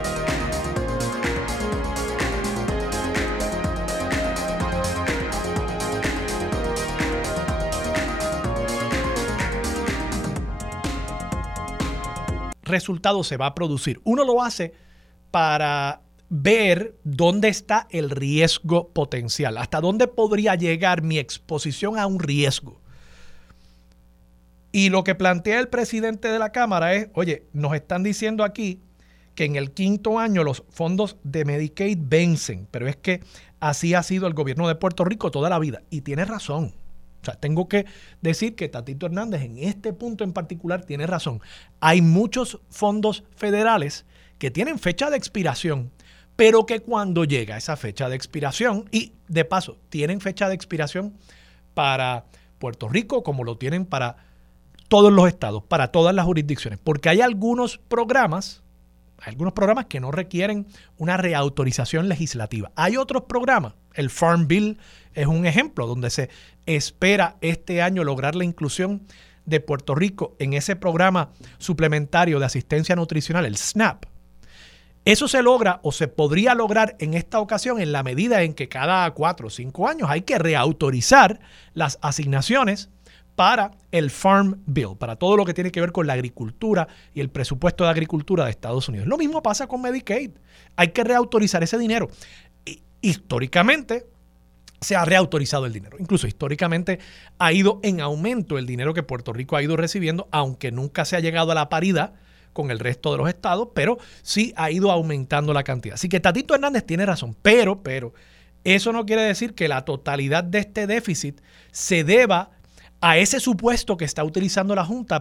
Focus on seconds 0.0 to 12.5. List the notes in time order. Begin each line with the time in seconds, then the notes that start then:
Already playing: D#3 D#4 F4 G4 A#4
0.04 D#1 D#3 G3 A#3 F4 G4 D#5, open hi-hat, tambourine
0.16 D#1 A#3, closed hi-hat, tambourine
0.28 C#2 D#4, kick, snare, clap, closed hi-hat, tambourine
0.40 C#2 A#3, closed hi-hat, tambourine
0.52 C#2 G3, open hi-hat, tambourine
0.64 C#2 F3, closed hi-hat, tambourine
0.76 A#2 F3 G#3 A#3 C#4 F4 G#4 C5 C6, kick, closed hi-hat, tambourine
0.88 A#2 G#3, closed hi-hat, tambourine
1.00 A#2 A#3, open hi-hat, tambourine
1.12 A#2 C#4, closed hi-hat, tambourine
1.24 A#1 F4 A#4, kick, snare, clap, closed hi-hat, tambourine
1.36 A#1 C#4, kick, closed hi-hat
1.48 A#1 A#3 G#4, open hi-hat, tambourine
1.60 A#1 G#3, closed hi-hat, tambourine
1.72 C#2 F3, kick, closed hi-hat, tambourine
1.84 C#2 G#3, closed hi-hat, tambourine
1.96 A#1 A#2 G#3 A#3 C#4 F4 C#5, open hi-hat, tambourine
2.08 A#1 A#3, closed hi-hat, tambourine
2.20 A#1 F4 G4, kick, snare, clap, closed hi-hat, tambourine
2.32 A#1 A#3, closed hi-hat, tambourine
2.44 A#1 G#3, open hi-hat, tambourine
2.56 A#1 F4, closed hi-hat, tambourine
2.68 F1 D#3 F3 C4 D#4 F4 G#4 D#5 G5, kick, closed hi-hat, tambourine
2.80 F1 F3, closed hi-hat, tambourine
2.92 F1 G#3, open hi-hat, tambourine
3.04 F1 C4, closed hi-hat, tambourine
3.16 F1 D#4, kick, snare, clap, closed hi-hat, tambourine
3.28 F1 C4, closed hi-hat
3.40 F1 G#3 D#5, open hi-hat, tambourine
3.52 F1 F3, closed hi-hat, tambourine
3.64 F2 D#3, kick, closed hi-hat, tambourine
3.76 F1 F3, closed hi-hat, tambourine
3.88 F1 F3 G#3 C4 F4 G#4 D#5, open hi-hat, tambourine
4.00 F1 C4, closed hi-hat, tambourine
4.12 D#1 D#4, kick, snare, clap, closed hi-hat, tambourine
4.24 D#1 C4, closed hi-hat, tambourine
4.36 D#1 G#3, open hi-hat, tambourine
4.48 D#1 F3, closed hi-hat, tambourine
4.60 F2 D#3 F3 C4 F4 G#4 C5 D#5, kick, closed hi-hat, tambourine
4.72 F2 F3, closed hi-hat, tambourine
4.84 F2 G#3, open hi-hat, tambourine
4.96 F2 C4, closed hi-hat, tambourine
5.08 F1 D#4 A#4, kick, snare, clap, closed hi-hat, tambourine
5.20 F1 C4, kick, closed hi-hat
5.32 F1 G#3 G#4, open hi-hat, tambourine
5.44 F1 F3, closed hi-hat, tambourine
5.56 G#1 D#3, kick, closed hi-hat, tambourine
5.68 G#1 F3, closed hi-hat, tambourine
5.80 G#1 F3 G#3 C4 F4 G#4 D#5, open hi-hat, tambourine
5.92 G#1 C4, closed hi-hat, tambourine
6.04 F1 D#4 G#4, kick, snare, clap, closed hi-hat, tambourine
6.16 F1 C4, closed hi-hat, tambourine
6.28 F1 G#3, open hi-hat, tambourine
6.40 F1 F3, closed hi-hat, tambourine
6.52 D#1 D#3 A#3 F4 G4 A#4 D#5, kick, closed hi-hat, tambourine
6.64 D#1 F3, closed hi-hat, tambourine
6.76 D#1 G3, open hi-hat, tambourine
6.88 D#1 A#3, closed hi-hat, tambourine
7.00 D#1 D#4, kick, snare, clap, closed hi-hat, tambourine
7.12 D#1 A#3, closed hi-hat
7.24 D#1 G3 D#5, open hi-hat, tambourine
7.36 D#1 F3, closed hi-hat, tambourine
7.48 D#2 D#3, kick, closed hi-hat, tambourine
7.60 D#1 F3, closed hi-hat, tambourine
7.72 D#1 D#3 G3 A#3 F4 G4 D#5, open hi-hat, tambourine
7.84 D#1 A#3, closed hi-hat, tambourine
7.96 C#2 D#4, kick, snare, clap, closed hi-hat, tambourine
8.08 C#2 A#3, closed hi-hat, tambourine
8.20 C#2 G3, open hi-hat, tambourine
8.32 C#2 F3, closed hi-hat, tambourine
8.44 A#2 F3 A#3 F4 G#4 C#5 C6, kick, closed hi-hat, tambourine
8.56 A#2 G#3, closed hi-hat, tambourine
8.68 A#2 A#3, open hi-hat, tambourine
8.80 A#2 C#4, closed hi-hat, tambourine
8.92 A#1 F4 C5, kick, snare, clap, closed hi-hat, tambourine
9.04 A#1 C#4, kick, closed hi-hat, tambourine
9.16 A#1 A#3 A#4, snare, open hi-hat, tambourine
9.28 A#1 G#3, closed hi-hat, tambourine
9.40 D#1 D#3 A#3 D#4 G4, kick, clap, closed hi-hat, tambourine
9.52 G1 G3, closed hi-hat, tambourine
9.64 C#2 G3 A#3 D#4 A#4, open hi-hat, tambourine
9.76 C#2 D#4, closed hi-hat, tambourine
9.88 A#1 G4, kick, snare, clap, closed hi-hat, tambourine
10.00 A#1 D#4, closed hi-hat, tambourine
10.12 A#1 A#3, open hi-hat, high tom, tambourine
10.24 A#1 G3, closed hi-hat, mid tom, tambourine
10.36 F1 D#3 G#4 D#5 F5 C6, kick, closed hi-hat
10.48 F1 F3
10.60 F1 G#3, closed hi-hat
10.72 F1 C4, closed hi-hat
10.84 F1 D#4, kick, snare, closed hi-hat
10.96 F1 C4
11.08 F1 G#3, closed hi-hat
11.20 F1 F3, closed hi-hat
11.32 F2, kick, closed hi-hat
11.44 F1 F3, closed hi-hat
11.56 F1 F3 G#3 C4 D#4 G#4, closed hi-hat
11.68 F1 C4, closed hi-hat
11.80 D#1 D#4, kick, snare, closed hi-hat
11.92 D#1 C4
12.04 D#1 G#3, closed hi-hat
12.16 D#1 F3, closed hi-hat
12.28 F2 F3 C4 D#4 G#4, kick, closed hi-hat
12.40 F2 F3